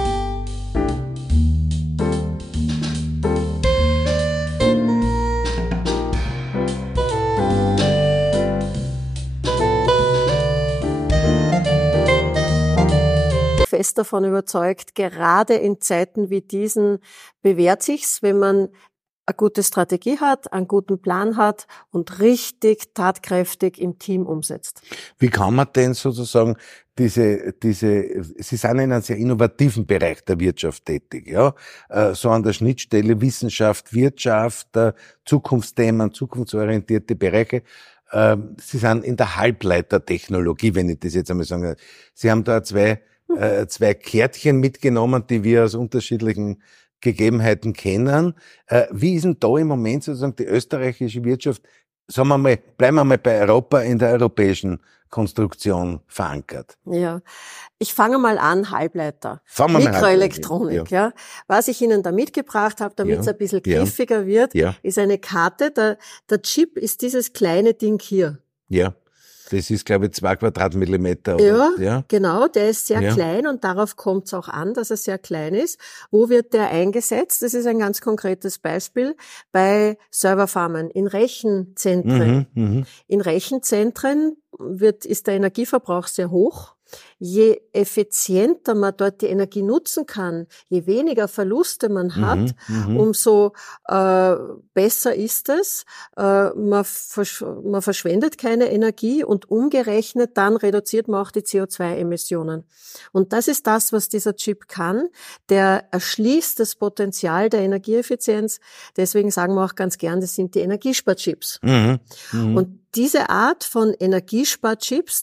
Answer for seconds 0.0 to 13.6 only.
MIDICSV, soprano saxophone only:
0, 0, Header, 1, 2, 480
1, 0, Start_track
1, 0, Tempo, 413793
1, 65, Time_signature, 3, 2, 24, 8
1, 15829, End_track
2, 0, Start_track
2, 0, Title_t, "Soprano saxophone"
2, 0, Program_c, 0, 64
2, 0, Note_on_c, 0, 67, 75
2, 509, Note_off_c, 0, 67, 0
2, 4226, Note_on_c, 0, 72, 92
2, 4714, Note_on_c, 0, 74, 84
2, 4731, Note_off_c, 0, 72, 0
2, 5192, Note_off_c, 0, 74, 0
2, 5339, Note_on_c, 0, 72, 80
2, 5486, Note_off_c, 0, 72, 0
2, 5669, Note_on_c, 0, 70, 73
2, 6741, Note_off_c, 0, 70, 0
2, 8093, Note_on_c, 0, 71, 73
2, 8255, Note_on_c, 0, 69, 79
2, 8273, Note_off_c, 0, 71, 0
2, 8582, Note_on_c, 0, 67, 78
2, 8599, Note_off_c, 0, 69, 0
2, 9046, Note_off_c, 0, 67, 0
2, 9066, Note_on_c, 0, 74, 83
2, 9962, Note_off_c, 0, 74, 0
2, 10984, Note_on_c, 0, 71, 73
2, 11116, Note_off_c, 0, 71, 0
2, 11146, Note_on_c, 0, 69, 88
2, 11429, Note_off_c, 0, 69, 0
2, 11466, Note_on_c, 0, 71, 93
2, 11944, Note_on_c, 0, 74, 82
2, 11961, Note_off_c, 0, 71, 0
2, 12565, Note_off_c, 0, 74, 0
2, 12903, Note_on_c, 0, 75, 86
2, 13335, Note_off_c, 0, 75, 0
2, 13368, Note_on_c, 0, 77, 75
2, 13435, Note_off_c, 0, 77, 0
2, 13526, Note_on_c, 0, 74, 86
2, 13965, Note_off_c, 0, 74, 0
2, 14017, Note_on_c, 0, 72, 83
2, 14156, Note_off_c, 0, 72, 0
2, 14338, Note_on_c, 0, 75, 92
2, 14772, Note_off_c, 0, 75, 0
2, 14821, Note_on_c, 0, 77, 78
2, 14886, Note_off_c, 0, 77, 0
2, 14985, Note_on_c, 0, 74, 82
2, 15454, Note_on_c, 0, 72, 84
2, 15471, Note_off_c, 0, 74, 0
2, 15764, Note_off_c, 0, 72, 0
2, 15776, Note_on_c, 0, 72, 91
2, 15829, Note_off_c, 0, 72, 0
2, 15829, End_track
0, 0, End_of_file